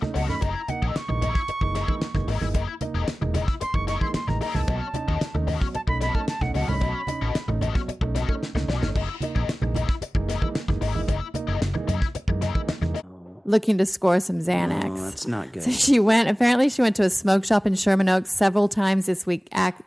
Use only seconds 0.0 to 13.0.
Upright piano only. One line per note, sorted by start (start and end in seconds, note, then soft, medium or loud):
0.02 0.15 A3 medium
0.02 0.15 C#4 medium
0.02 0.15 D#4 medium
0.16 0.29 B2 medium
0.16 0.29 F#3 medium
0.28 0.42 A3 medium
0.28 0.42 C#4 medium
0.28 0.42 D#4 medium
0.69 0.82 A#3 medium
0.69 0.82 D#4 medium
1.09 1.22 E3 medium
1.09 1.22 G#3 medium
1.09 1.22 A#3 medium
1.09 1.22 D#4 medium
1.61 1.75 E3 medium
1.61 1.75 G#3 medium
1.61 1.75 A#3 medium
1.61 1.75 D#4 medium
1.88 2.01 E3 medium
1.88 2.01 G#3 medium
1.88 2.02 A#3 medium
1.88 2.02 D#4 medium
2.14 2.28 E3 medium
2.14 2.28 G#3 medium
2.14 2.28 A#3 medium
2.14 2.28 D#4 medium
2.41 2.55 E3 medium
2.41 2.55 G#3 medium
2.41 2.55 A#3 medium
2.41 2.55 D#4 medium
2.81 2.95 A#3 medium
2.81 2.95 D#4 medium
3.21 3.35 E3 medium
3.21 3.35 G#3 medium
3.21 3.35 A#3 medium
3.21 3.35 D#4 medium
3.74 3.88 E3 medium
3.74 3.88 G#3 medium
3.74 3.88 A#3 medium
3.74 3.88 D#4 medium
4.01 4.15 E3 medium
4.01 4.15 G#3 medium
4.01 4.15 A#3 medium
4.01 4.15 D#4 medium
4.28 4.41 E3 medium
4.28 4.42 G#3 medium
4.28 4.42 A#3 medium
4.28 4.42 D#4 medium
4.54 4.68 E3 medium
4.54 4.68 G#3 medium
4.54 4.68 A#3 medium
4.54 4.68 D#4 medium
4.68 4.81 B2 medium
4.68 4.81 F#3 medium
4.94 5.08 C#4 medium
4.94 5.08 D#4 medium
5.34 5.48 A3 medium
5.34 5.48 C#4 medium
5.34 5.48 D#4 loud
5.61 5.75 B2 medium
5.61 5.75 F#3 medium
5.88 6.01 A3 medium
5.88 6.01 C#4 medium
5.88 6.02 D#4 medium
6.02 6.15 B2 medium
6.02 6.15 F#3 medium
6.15 6.28 A3 medium
6.15 6.28 C#4 medium
6.15 6.28 D#4 medium
6.42 6.55 A3 medium
6.42 6.55 C#4 medium
6.42 6.55 D#4 medium
6.55 6.68 B2 medium
6.55 6.68 F#3 medium
6.68 6.81 A3 medium
6.68 6.81 C#4 medium
6.68 6.82 D#4 medium
6.82 6.95 B2 medium
6.82 6.95 F#3 medium
7.08 7.21 C#4 medium
7.08 7.22 D#4 medium
7.48 7.61 A3 medium
7.48 7.61 C#4 medium
7.48 7.62 D#4 medium
7.75 7.88 B2 medium
7.75 7.88 F#3 medium
8.01 8.15 A3 medium
8.01 8.15 C#4 medium
8.01 8.15 D#4 medium
8.15 8.28 B2 medium
8.15 8.28 F#3 medium
8.28 8.41 A3 medium
8.28 8.42 C#4 medium
8.28 8.42 D#4 medium
8.55 8.68 A3 medium
8.55 8.68 C#4 medium
8.55 8.68 D#4 medium
8.68 8.82 B2 medium
8.68 8.82 F#3 medium
8.81 8.95 A3 medium
8.81 8.95 C#4 medium
8.81 8.95 D#4 medium
9.22 9.35 A#3 medium
9.22 9.35 D#4 medium
9.62 9.75 E3 medium
9.62 9.75 G#3 medium
9.62 9.75 A#3 medium
9.62 9.75 D#4 medium
10.15 10.28 E3 medium
10.15 10.28 G#3 medium
10.15 10.28 A#3 medium
10.15 10.29 D#4 medium
10.42 10.55 E3 medium
10.42 10.55 G#3 medium
10.42 10.55 A#3 medium
10.42 10.55 D#4 medium
10.68 10.82 E3 medium
10.68 10.82 G#3 medium
10.68 10.82 A#3 medium
10.68 10.82 D#4 medium
10.95 11.08 E3 medium
10.95 11.08 G#3 medium
10.95 11.08 A#3 medium
10.95 11.08 D#4 medium
11.35 11.48 A#3 medium
11.35 11.48 D#4 medium
11.75 11.88 E3 medium
11.75 11.88 G#3 medium
11.75 11.88 A#3 medium
11.75 11.88 D#4 medium
12.28 12.41 E3 medium
12.28 12.42 G#3 medium
12.28 12.42 A#3 medium
12.28 12.42 D#4 medium
12.55 12.68 E3 medium
12.55 12.68 G#3 medium
12.55 12.68 A#3 medium
12.55 12.68 D#4 medium
12.81 12.95 E3 medium
12.81 12.95 G#3 medium
12.81 12.95 A#3 medium
12.81 12.95 D#4 medium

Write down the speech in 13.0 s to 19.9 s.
looking to score some Xanax. Oh, that's not good. So she went. Apparently, she went to a smoke shop in Sherman Oaks several times this week, ac-